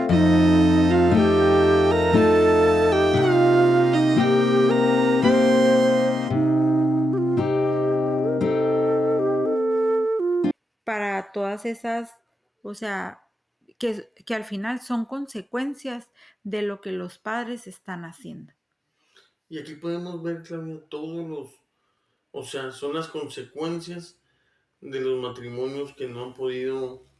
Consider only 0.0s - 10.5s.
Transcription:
Already playing: steel-string acoustic guitar A3 C4 F4
0.09 steel-string acoustic guitar F2, accordion F3 D#4 A4, flute F4, fiddle D#5
0.15 flute D#4
0.90 flute F4, fiddle F5
1.11 steel-string acoustic guitar A3 D#4 F4, flute A4
1.16 flute G4, fiddle G5
1.91 flute A#4, fiddle A#5
2.13 steel-string acoustic guitar A3 D#4 F4, flute A4, fiddle A5
2.92 flute G4, fiddle G5
3.13 steel-string acoustic guitar C3, accordion C3 A#3, flute F4, fiddle F5
3.93 flute D#4, fiddle D#5
4.16 steel-string acoustic guitar A#3 C4 G4, flute G4, fiddle G5
4.70 flute A#4, fiddle A#5
5.23 steel-string acoustic guitar A#3 C4 G4, flute C5, fiddle C6
6.30 steel-string acoustic guitar C3, flute D#4
7.13 flute G4
7.18 flute F4
7.37 steel-string acoustic guitar C4 D#4 G4, flute G4
8.19 flute A#4
8.41 steel-string acoustic guitar C4 D#4 G4, flute A4
9.19 flute G4
9.46 flute A4
10.20 flute F4
10.44 steel-string acoustic guitar C4 F4, flute D4

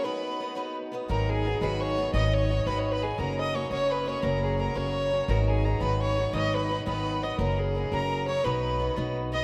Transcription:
0.03 steel-string acoustic guitar B3 D#4 F#4 B4, fiddle B4, tin whistle B5
0.40 steel-string acoustic guitar B3 D#4 F#4 B4
0.55 steel-string acoustic guitar B3 D#4 F#4 B4
0.92 steel-string acoustic guitar B3 D#4 F#4 B4
1.08 upright bass G#1, steel-string acoustic guitar G#2 D#3 F#3 B3 D#4 F#4, fiddle A#4, tin whistle A#5
1.29 fiddle G#4, tin whistle G#5
1.45 steel-string acoustic guitar F#3 B3 D#4 F#4
1.61 upright bass G#1, steel-string acoustic guitar G#2 D#3 F#3 B3 D#4 F#4, fiddle B4, tin whistle B5
1.80 fiddle C#5, tin whistle C#6
1.97 steel-string acoustic guitar F#3 B3 D#4 F#4
2.14 upright bass G#1, steel-string acoustic guitar G#2 D#3 F#3 B3 D#4 F#4, fiddle D#5, tin whistle D#6
2.33 fiddle C#5, tin whistle C#6
2.49 steel-string acoustic guitar F#3 B3 D#4 F#4
2.66 upright bass G#1, steel-string acoustic guitar G#2 D#3 F#3 B3 D#4 F#4, fiddle B4, tin whistle B5
2.79 fiddle C#5
2.91 fiddle B4, tin whistle B5
3.01 steel-string acoustic guitar F#3 B3 D#4 F#4, fiddle G#4, tin whistle G#5
3.18 upright bass F#1, steel-string acoustic guitar F#3 A#3 C#4 F#4, fiddle A#4, tin whistle A#5
3.39 fiddle D#5, tin whistle D#6
3.53 steel-string acoustic guitar F#3 A#3 C#4 F#4, fiddle C#5, tin whistle C#6
3.71 upright bass F#1, steel-string acoustic guitar F#3 A#3 C#4 F#4, fiddle C#5, tin whistle C#6
3.90 fiddle B4, tin whistle B5
4.06 steel-string acoustic guitar F#3 A#3 C#4 F#4, fiddle C#5, tin whistle C#6
4.22 upright bass F#1, steel-string acoustic guitar F#3 A#3 C#4 F#4, fiddle A#4, tin whistle A#5
4.44 fiddle G#4
4.57 steel-string acoustic guitar F#3 A#3 C#4 F#4, fiddle A#4, tin whistle A#5
4.74 upright bass F#1, steel-string acoustic guitar F#3 A#3 C#4 F#4, fiddle C#5, tin whistle C#6
5.10 steel-string acoustic guitar F#3 A#3 C#4 F#4
5.28 upright bass G#1, steel-string acoustic guitar G#2 D#3 F#3 B3 D#4 F#4, fiddle A#4, tin whistle A#5
5.48 fiddle G#4, tin whistle G#5
5.64 steel-string acoustic guitar F#3 B3 D#4 F#4, tin whistle A#5
5.80 upright bass G#1, steel-string acoustic guitar G#2 D#3 F#3 B3 D#4 F#4, fiddle B4, tin whistle B5
6.01 fiddle C#5, tin whistle C#6
6.17 steel-string acoustic guitar F#3 B3 D#4 F#4
6.33 upright bass G#1, steel-string acoustic guitar G#2 D#3 F#3 B3 D#4 F#4, fiddle D#5, tin whistle D#6
6.54 fiddle B4, tin whistle B5
6.69 steel-string acoustic guitar F#3 B3 D#4 F#4
6.86 upright bass G#1, steel-string acoustic guitar G#2 D#3 F#3 B3 D#4 F#4, fiddle B4, tin whistle B5
7.22 steel-string acoustic guitar F#3 B3 D#4 F#4, fiddle D#5, tin whistle D#6
7.39 upright bass F#1, steel-string acoustic guitar F#3 A#3 C#4 F#4, fiddle A#4, tin whistle A#5
7.59 fiddle G#4
7.75 steel-string acoustic guitar F#3 A#3 C#4 F#4
7.92 upright bass F#1, steel-string acoustic guitar F#3 A#3 C#4 F#4, fiddle A#4, tin whistle A#5
8.27 steel-string acoustic guitar F#3 A#3 C#4 F#4, fiddle C#5, tin whistle C#6
8.44 upright bass B1, steel-string acoustic guitar B3 D#4 F#4 B4, fiddle B4, tin whistle B5
8.80 steel-string acoustic guitar B3 D#4 F#4 B4
8.96 upright bass B1, steel-string acoustic guitar B3 D#4 F#4 B4
9.32 steel-string acoustic guitar B3 D#4 F#4 B4, fiddle D#5, tin whistle D#6

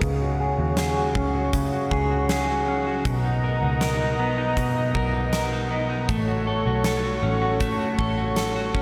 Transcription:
Already playing: analog synth pad G#4
0.01 picked electric bass C#2, clean electric guitar C#3, analog synth pad C#5 F#5 C#6, kick, closed hi-hat
0.22 clean electric guitar F#4
0.40 clean electric guitar G#4
0.59 picked electric bass D#2, clean electric guitar F#4
0.77 clean electric guitar G#4, snare, closed hi-hat
0.97 clean electric guitar F#4
1.15 picked electric bass C#2, clean electric guitar C#4, kick
1.35 clean electric guitar F#4
1.53 clean electric guitar C#3, kick, closed hi-hat
1.72 clean electric guitar F#4
1.91 picked electric bass C#2, clean electric guitar G#4, kick
2.10 clean electric guitar F#4
2.29 clean electric guitar G#4, snare, closed hi-hat
2.48 clean electric guitar F#4
2.68 clean electric guitar C#4
2.87 clean electric guitar F#4
3.04 picked electric bass B1, clean electric guitar B2, analog synth pad D#5 A#5, kick, closed hi-hat
3.25 clean electric guitar D#4
3.44 clean electric guitar A#4
3.62 picked electric bass C#2, clean electric guitar D#4
3.81 clean electric guitar A#4, snare, closed hi-hat
4.00 clean electric guitar D#4
4.19 picked electric bass B1, clean electric guitar B3
4.38 clean electric guitar D#4
4.57 clean electric guitar B2, kick, closed hi-hat
4.76 clean electric guitar D#4
4.95 picked electric bass B1, clean electric guitar A#4, kick
5.14 clean electric guitar D#4
5.33 clean electric guitar A#4, snare, closed hi-hat
5.52 clean electric guitar D#4
5.71 clean electric guitar B3
5.90 clean electric guitar D#4
6.09 picked electric bass A1, clean electric guitar A3, analog synth pad A4 C#5 F#5 C#6, kick, closed hi-hat
6.28 clean electric guitar F#4
6.47 clean electric guitar A4
6.66 picked electric bass B1, clean electric guitar F#4
6.84 clean electric guitar A4, snare, closed hi-hat
7.03 clean electric guitar F#4
7.23 picked electric bass A1, clean electric guitar C#4
7.42 clean electric guitar F#4
7.60 clean electric guitar A3, kick, closed hi-hat
7.79 clean electric guitar F#4
7.99 picked electric bass A1, clean electric guitar A4, kick
8.18 clean electric guitar F#4
8.36 clean electric guitar A4, snare, closed hi-hat
8.56 clean electric guitar F#4
8.74 clean electric guitar C#4, kick

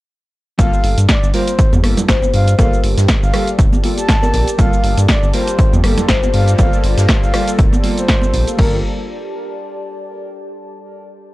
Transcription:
0.58 analog synth bass G1, synth stab G3 A#3 F4 A4, ambient pad G4, soft synth lead F5, kick, closed hi-hat, shaker
0.73 closed hi-hat, shaker
0.84 analog synth bass G1, closed hi-hat, open hi-hat
0.98 analog synth bass G2, closed hi-hat, shaker
1.08 soft synth lead D5, ambient pad D5, kick, snare, closed hi-hat, shaker
1.23 analog synth bass G1, shaker
1.33 synth stab G3 A#3 F4 A#4, soft synth lead C5, closed hi-hat, open hi-hat
1.48 closed hi-hat, shaker
1.59 kick, closed hi-hat, shaker
1.73 analog synth bass F2, ambient pad A5, high conga, shaker
1.83 analog synth bass G1, synth stab G3 A#3 F4 A4, cross-stick, closed hi-hat, open hi-hat
1.97 closed hi-hat, low conga, shaker
2.08 analog synth bass G1, kalimba C5, kick, snare, closed hi-hat, shaker
2.22 kalimba C5, high conga, shaker
2.34 analog synth bass G2, soft synth lead F5, closed hi-hat, open hi-hat
2.48 closed hi-hat, shaker
2.58 analog synth bass G1, synth stab G3 A#3 F4 A4, kalimba A#4, soft synth lead F5, kick, closed hi-hat, shaker
2.73 closed hi-hat, shaker
2.83 analog synth bass G1, closed hi-hat, open hi-hat
2.97 analog synth bass G2, snare, closed hi-hat, shaker
3.08 kick, cross-stick, snare, closed hi-hat, shaker
3.22 analog synth bass G1, soft synth lead F5, shaker
3.33 synth stab G3 A#3 F4 A4, cross-stick, closed hi-hat, open hi-hat
3.48 closed hi-hat, shaker
3.59 analog synth bass F1, kick, closed hi-hat, shaker
3.73 high conga, shaker
3.83 synth stab G3 A#3 F4 A4, closed hi-hat, open hi-hat
3.98 soft synth lead A5, closed hi-hat, shaker
4.08 kick, snare, closed hi-hat, shaker
4.23 kalimba A#4, high conga, shaker
4.34 analog synth bass A#1, kalimba A#4, closed hi-hat, open hi-hat
4.48 closed hi-hat, shaker
4.57 analog synth bass G1, synth stab G3 A#3 F4 A4, analog synth pad G3 A#3 F4 A4, soft synth lead F5, kick, closed hi-hat, shaker
4.73 closed hi-hat, shaker
4.84 analog synth bass G1, closed hi-hat, open hi-hat
4.97 analog synth bass G2, closed hi-hat, shaker
5.08 soft synth lead D5, kick, snare, closed hi-hat, shaker
5.23 analog synth bass G1, shaker
5.33 synth stab G3 A#3 F4 A#4, soft synth lead C5, closed hi-hat, open hi-hat
5.48 closed hi-hat, shaker
5.59 kick, closed hi-hat, shaker
5.72 analog synth bass F2, high conga, shaker
5.82 analog synth bass G1, synth stab G3 A#3 F4 A4, cross-stick, closed hi-hat, open hi-hat
5.97 closed hi-hat, low conga, shaker
6.08 analog synth bass G1, kalimba C5, kick, snare, closed hi-hat, shaker
6.23 kalimba C5, high conga, shaker
6.34 analog synth bass G2, soft synth lead F5, closed hi-hat, open hi-hat
6.48 closed hi-hat, shaker
6.57 analog synth bass G1, synth stab G3 A#3 F4 A4, kalimba D5, soft synth lead F5, kick, closed hi-hat, shaker
6.72 closed hi-hat, shaker
6.84 analog synth bass G1, closed hi-hat, open hi-hat
6.98 analog synth bass G2, snare, closed hi-hat, shaker
7.09 kick, cross-stick, snare, closed hi-hat, shaker
7.23 analog synth bass G1, soft synth lead F5, shaker
7.33 synth stab G3 A#3 F4 A4, kalimba D5, cross-stick, closed hi-hat, open hi-hat
7.48 closed hi-hat, shaker
7.59 analog synth bass F1, kick, closed hi-hat, shaker
7.73 high conga, shaker
7.82 synth stab G3 A#3 F4 A4, closed hi-hat, open hi-hat
7.98 soft synth lead C5, closed hi-hat, shaker
8.08 kick, snare, closed hi-hat, shaker
8.22 high conga, shaker
8.34 analog synth bass A#1, closed hi-hat, open hi-hat
8.48 closed hi-hat, shaker
8.57 analog synth bass G1, synth stab G3 A#3 F4 A4, analog synth pad G3 A#3 F4 A4, ambient pad G4, soft synth lead A#4, kick, crash
8.67 ambient pad D5
8.75 ambient pad A5

